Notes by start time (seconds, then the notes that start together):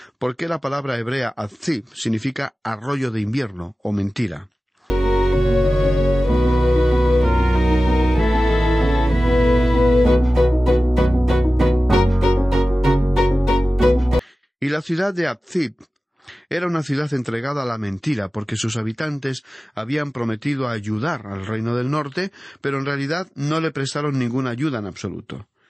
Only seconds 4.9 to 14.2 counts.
Already playing: F#1 F#2 C#3 A#3 C#4 F#4 A#4
5.03 A#3 A#4
5.18 F#4
5.33 A#2 C#3 C#5
5.50 A#3
5.64 D#3 F#4
5.82 C#4
5.98 C#3 A#3
6.13 F#4
6.28 B1 D#3 F#4 B4
6.45 B3
6.61 F#4
6.75 D#4
6.92 B3
7.07 F#4
7.23 F#2 F#3 F4 A#4
7.40 B3
7.55 D#4 F#4
7.70 D#4
7.86 B3 D#4
8.02 F#4
8.16 A1 E3 E4 A4
8.33 B3
8.48 D#3 A4
8.65 E4
8.80 C#3 B3
8.96 A4
9.11 E2 B2 E4 B4
9.27 B3
9.43 A4
9.58 E4
9.74 B3
9.89 A4
10.04 B1 D#3 F#4 B4
10.20 B3
10.35 D#3 F#4 B4
10.52 D#4
10.66 D#3 B3 F#4 B4
10.82 F#4
10.97 F#2 D#3 F#4 B4
11.13 B3
11.28 D#3 F#4 B4
11.44 D#4
11.59 D#3 B3 F#4 B4
11.73 F#4
11.90 F#1 F#2 C#3 F#4 A#4
12.05 A#3
12.22 C#3 F#4 A#4
12.37 C#4
12.52 C#3 A#3 F#4 A#4
12.70 F#4
12.84 C#3 F#4 A#4
13.00 A#3
13.16 C#3 F#4 A#4
13.31 C#4
13.47 C#3 A#3 F#4 A#4
13.63 F#4
13.79 B1 D#3 F#4 B4
13.96 B3
14.12 D#3 F#4 B4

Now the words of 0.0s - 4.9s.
por qué la palabra hebrea Azib significa arroyo de invierno o mentira.